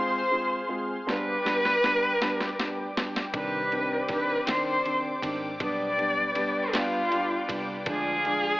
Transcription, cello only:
Already playing: C5
1.07 B4
3.35 B4
4.10 B4
4.49 C5
5.63 D5
6.75 F4
7.90 G#4

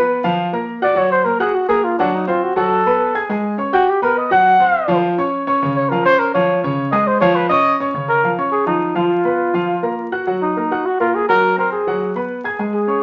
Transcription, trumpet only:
Already playing: B4
0.84 D5
0.98 C#5
1.12 C5
1.25 A#4
1.41 G#4
1.55 F#4
1.69 G#4
1.84 F4
1.98 D4
2.15 D#4
2.28 F4
2.43 F#4
2.56 A4
3.73 F#4
3.89 G4
4.03 A#4
4.18 D#5
4.32 F#5
5.76 C#5
5.89 A#4
6.06 C5
6.19 A#4
6.34 C#5
6.92 D#5
7.07 C5
7.21 C#5
7.36 B4
7.49 D#5
8.09 A#4
8.52 G#4
8.67 D#4
8.97 F4
10.42 D#4
10.86 F#4
11.00 F4
11.15 G#4
11.29 A#4
11.59 A#4
11.72 G#4
12.74 G#4

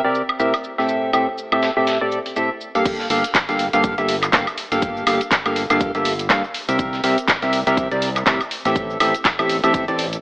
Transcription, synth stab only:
0.04 C3 C4 G4 A#4 D5
0.40 A2 C4 G4 A#4 E5
0.78 A2 C4 G4 A4 E5
1.13 A2 C4 G4 A4 E5
1.52 A2 C4 G4 A4 E5
1.77 A2 C4 G4 A4 E5
2.01 A2 C4 G4 A4 D5
2.36 A2 C4 G4 A4 E5
2.75 G2 A#3 G4 A4 F5
3.10 G2 A#3 G4 A4 F5
3.49 G2 A#3 G4 A4 F5
3.73 G2 A#3 G4 A4 F5
3.98 G2 A#3 G4 A4 E5
4.33 G2 A#3 G4 A4 F5
4.72 G2 A#3 G4 A4 F5
5.07 G2 A#3 G4 A4 F5
5.46 G2 A#3 G4 A4 F5
5.70 G2 A#3 G4 A4 F5
5.95 G2 A#3 G4 A4 E5
6.30 G2 A#3 G4 A4 F5
6.69 C3 C4 G4 A#4 E5
7.04 C3 C4 G4 A#4 E5
7.42 C3 C4 G4 A#4 E5
7.67 C3 C4 G4 A#4 E5
7.92 C3 C4 G4 A#4 D5
8.27 A2 C4 G4 A#4 E5
8.65 A2 C4 G4 A4 E5
9.00 A2 C4 G4 A4 E5
9.39 A2 C4 G4 A4 E5
9.64 A2 C4 G4 A4 E5
9.88 A2 C4 G4 A4 D5

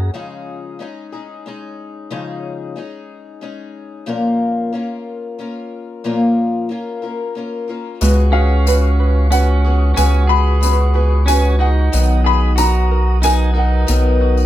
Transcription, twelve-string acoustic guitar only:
Already playing: A#3 C#4 F#4 G#4
0.14 C#3 F3 G#3 C#4 D#4 G#4
0.79 G#3 C#4 D#4 G#4
1.12 G#3 C#4 D#4 G#4
1.46 G#3 C#4 D#4 G#4
2.11 C#3 F3 G#3 C#4 D#4 G#4
2.76 G#3 C#4 D#4 G#4
3.41 G#3 C#4 D#4 G#4
4.06 A#2 F3 A#3 C#4 F4 A#4
4.73 A#3 C#4 F4 A#4
5.39 A#3 C#4 F4 A#4
6.04 A#2 F3 A#3 C#4 F4 A#4
6.69 A#3 C#4 F4 A#4
7.02 A#3 C#4 F4 A#4
7.35 A#3 C#4 F4 A#4
7.68 A#3 C#4 F4 A#4
8.01 C#3 G#3 B3 F#4 G#4
8.66 G#3 B3 F#4 G#4
9.32 G#3 B3 F#4 G#4
9.64 B3 F#4 G#4
9.96 C#3 G#3 B3 F#4 G#4
10.61 G#3 B3 F#4 G#4
10.94 B3 F#4 G#4
11.26 G#3 B3 F#4 G#4
11.60 B3 F#4 G#4
11.92 B2 D#3 F#3 B3 D#4
12.57 F#3 B3 D#4 A#4
13.22 F#3 B3 D#4 A#4
13.55 F#3 B3 D#4 A#4
13.87 B2 D#3 F#3 B3 D#4 A#4

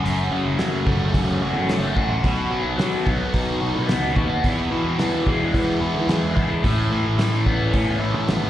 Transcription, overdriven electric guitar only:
0.04 F#2
0.31 C#3
0.58 F#3
0.86 A3
1.15 C#4
1.42 F#4
1.69 A3
1.96 F#4
2.23 B2
2.51 F#3
2.78 F#3
3.06 B3
3.34 D#4
3.60 F#4
3.88 B3
4.16 F#4
4.44 E2
4.71 B2
5.00 E3
5.27 G#3
5.54 B3
5.81 E4
6.08 G#3
6.36 E4
6.64 A2
6.92 E3
7.18 E3
7.46 B3
7.73 C#4
7.99 E4
8.27 B3

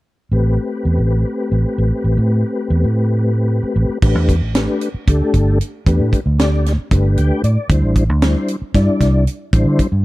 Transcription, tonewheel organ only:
0.32 A3 C4 G4 B4
4.02 A3 D4 G4 B4
4.56 A3 D4 G4 B4
5.08 A3 D4 G4 A4
5.87 A3 D4 G4 B4
6.39 A3 D4 G4 D5
6.92 A3 D4 G4 B4
7.18 G5
7.44 D5
7.70 G3 D4 E4 C5
8.22 G3 D4 E4 C5
8.74 G3 D4 E4 D5
9.54 G3 D4 E4 C5

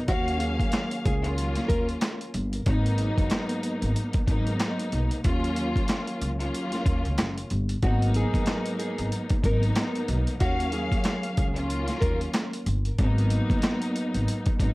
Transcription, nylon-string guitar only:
0.08 F#4
0.40 G#4
1.05 G#4
1.68 A#4
7.83 F#4
8.16 G#4
8.79 G#4
9.45 A#4
10.40 F#4
10.73 G#4
11.37 G#4
12.00 A#4

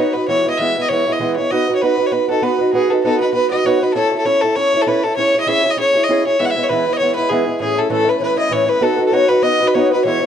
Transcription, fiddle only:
Already playing: C#5
0.14 B4
0.28 C#5
0.50 D#5
0.58 E5
0.80 D#5 E5
0.89 C#5
1.12 D#5
1.36 C#5
1.50 D#5
1.75 C#5
1.82 B4
2.06 C#5
2.12 B4
2.30 A4
2.43 B4
2.73 G#4
2.90 A4
3.04 A4
3.20 B4
3.33 B4
3.51 D#5
3.66 C#5
3.82 B4
3.94 A4
4.19 A4
4.26 C#5
4.41 A4
4.56 C#5
4.82 A4
4.87 B4
5.04 A4
5.16 C#5
5.40 D#5
5.48 E5
5.70 D#5
5.79 C#5
6.03 D#5
6.27 C#5
6.39 E5
6.45 F#5
6.50 E5
6.63 C#5
6.69 B4
6.93 D#5
6.98 C#5
7.15 B4
7.29 G#4
7.61 G#4
7.78 A4
7.92 A4
8.09 B4
8.22 B4
8.39 D#5
8.53 C#5
8.69 B4
8.83 A4
9.07 A4
9.13 C#5
9.28 B4
9.43 D#5
9.67 B4
9.74 C#5
9.93 B4
10.04 C#5

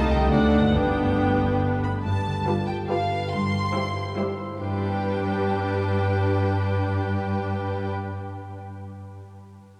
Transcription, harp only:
Already playing: C3 A3 D#4 G4 A4
0.13 D3
0.18 A3
0.22 D4
0.26 A4
0.56 G2
0.60 B3
0.65 D4
0.69 G4
2.05 G2
2.26 D3
2.47 F4
2.69 G4
2.90 F5
3.11 B4
3.32 G2
3.53 G3
3.75 E4
3.96 G4
4.17 E5
4.39 C5
4.60 G2
4.67 G3
4.74 B3
4.81 D4
4.88 G4
4.95 D5

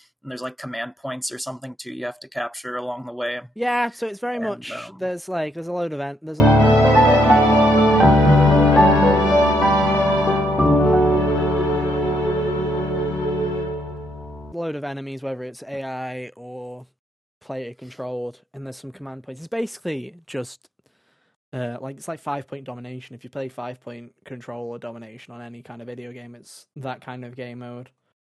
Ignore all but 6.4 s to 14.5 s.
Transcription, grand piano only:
Already playing: D2 A2 F#5
6.40 D4
6.47 G5
6.63 A4
6.84 C5
6.95 A5
7.07 D5
7.29 F#5 A5
7.52 D5
7.78 A4
8.00 D2 G5
8.26 D3
8.51 D4
8.76 G4 A5
9.03 B4
9.31 D5
9.62 G5 B5
9.95 D5
10.27 G4
10.58 D2 D6
10.65 D3
10.72 D4
10.79 F#4
10.86 A4
10.93 F#5

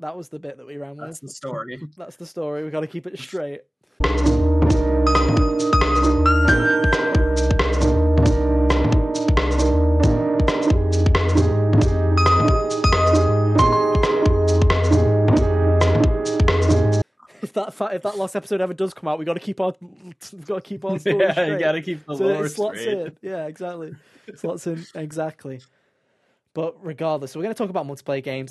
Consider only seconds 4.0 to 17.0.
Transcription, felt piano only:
Already playing: D4 D#4 A#4
4.23 D4 D#4 A#4
4.66 D4
4.70 D#4 A#4
5.33 D4 D#4
5.41 A#4
6.02 D4 D#4
6.06 A#4
6.44 D4 D#4
6.52 A#4
7.11 D4 D#4
7.19 A#4
7.80 D4 D#4
7.84 A#4
8.22 D4
8.26 D#4
8.30 A#4
8.89 D4 D#4
8.97 A#4
9.58 D4 D#4 A#4
10.00 D4
10.04 D#4 A#4
10.66 D#4
10.71 G4
10.75 G#4
11.35 D#4 G4 G#4
11.78 D#4
11.82 G4
11.86 G#4
12.44 D#4
12.48 G4
12.52 G#4
13.13 D#4 G4 G#4
13.55 D#4
13.59 G4
13.63 G#4
14.22 D#4 G4
14.30 G#4
14.90 D#4 G4 G#4
15.33 D#4
15.37 G4
15.41 G#4
16.00 D#4 G4
16.08 G#4
16.68 D#4 G4
16.72 G#4

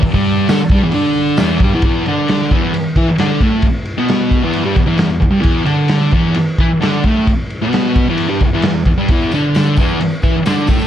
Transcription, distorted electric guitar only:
0.03 muted distorted electric guitar stroke
0.14 G2 G3
0.48 D3 D4
0.71 G2 G3
0.83 E2 E3
0.93 D3 D4
1.38 E2 E3
1.62 G2 G3
1.74 E2 E3
1.84 E2 E3
2.06 D3 D4
2.52 E2 E3
2.74 muted distorted electric guitar stroke
2.96 E3 E4
3.08 muted distorted electric guitar stroke
3.19 D3 D4
3.42 A2 A3
3.64 muted distorted electric guitar stroke
3.98 B2 B3
4.42 E2 E3
4.65 G2 G3
4.76 E2
4.86 E2 E3
4.98 E2
5.20 E2
5.31 G2 G3
5.41 E2 E3
5.64 D3 D4
6.12 E2 E3
6.36 muted distorted electric guitar stroke
6.60 E3 E4
6.70 muted distorted electric guitar stroke
6.81 D3 D4
7.05 A2 A3
7.28 muted distorted electric guitar stroke
7.62 B2 B3
8.08 E2 E3
8.28 G2 G3
8.43 E2
8.53 E2 E3
8.65 E2
8.87 E2
8.98 G2 G3
9.10 E2 E3
9.33 D3 D4
9.77 E2 E3
10.01 muted distorted electric guitar stroke
10.23 E3 E4
10.36 muted distorted electric guitar stroke
10.46 D3 D4
10.68 A2 A3

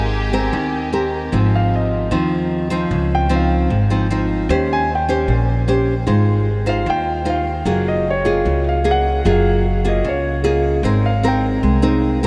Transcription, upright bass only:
Already playing: G#1
0.53 D#2
1.33 G#1
2.12 D#2
2.91 C#2
3.70 G#1
4.49 D#2
5.28 A#1
6.07 G#1
6.86 D#2
7.66 F#1
8.45 C#2
9.25 F#1
10.04 C#2
10.83 G#1
11.63 C2

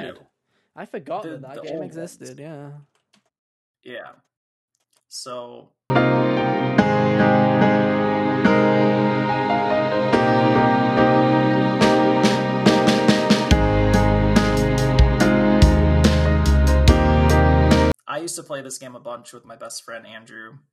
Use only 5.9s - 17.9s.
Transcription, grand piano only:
Already playing: A#3 C4 D#4 G4 A#4
5.95 A#3 C4 D#4 F4 F5
6.37 G5
6.78 G#2 D#3 G#3 C4 D#4 G#4
7.19 G#3 C4 D#4 G4
7.61 G#3 C4 D#4 G#4
8.45 G#3 C4 D#4 A#4
9.29 G#5
9.49 F5
9.70 D#5
9.91 C5
10.12 A#2 A#3 C4 D#4 G4
10.55 A#3 C4 D#4 G4
10.97 A#3 C4 D#4 G4
11.80 A#3 C4 D#4 G4
12.65 A#3 C4 D#4 G4 A#5
13.09 D#5
13.51 G#2 D#3 G#3 C4 D#4 G#4
13.93 G#3 C4 D#4 G#4
14.36 G#3 C4 D#4 G#4
15.20 G#3 C4 D#4 F4
16.04 C5
16.25 D#5
16.68 C5
16.88 A#2 A#3 C4 D#4 G4
17.29 A#3 C4 D#4 G4
17.70 A#3 C4 D#4 A#4

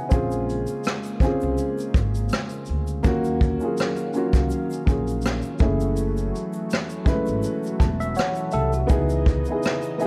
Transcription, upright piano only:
Already playing: B3 D#4 E4 F#4 A#4 D#5 E5 F#5 G#5
0.09 C4 C#4 F4 G#4
1.21 C4 C#4 F4 G#4
3.03 A#3 C#4 F4 F#4
3.60 A#3 C#4 F4 G#4
4.14 A#3 C#4 F4 F#4
4.85 A#3 C#4 F4 G#4
5.60 A3 C#4 E4 G#4
7.05 G#3 C#4 E4 B4
7.11 A3
7.80 A5
8.16 F#5
8.52 E5
8.87 B3 D#4 E4 G#4
9.48 B3 D#4 E4 G#4
9.98 B3 D#4 E4 G#4

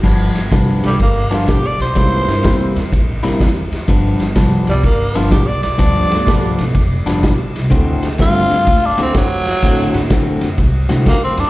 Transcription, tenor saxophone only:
0.86 G3
1.02 A#3
1.34 F4
1.49 G4
1.67 D5
1.82 C5
4.70 G3
4.85 A#3
5.17 F4
5.32 G4
5.47 D5
5.63 D5
8.21 F4
8.86 D4
9.02 C4
9.17 F#3
11.08 A#3
11.24 C4
11.40 D4

